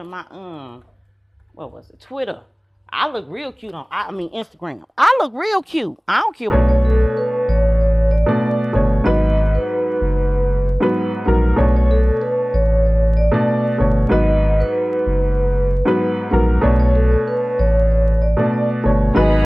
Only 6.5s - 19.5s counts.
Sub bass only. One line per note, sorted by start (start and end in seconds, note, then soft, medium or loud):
6.53 7.05 B1 loud
7.48 8.25 A1 loud
8.75 9.00 G1 medium
9.06 9.58 G#1 loud
10.01 10.77 F#1 loud
11.27 11.53 A#1 medium
11.59 12.10 B1 loud
12.54 13.30 A1 loud
13.80 14.06 G1 medium
14.12 14.63 G#1 loud
15.06 15.83 F#1 loud
16.33 16.58 A#1 medium
16.64 17.16 B1 loud
17.59 18.35 A1 loud
18.85 19.11 G1 medium
19.17 19.45 G#1 loud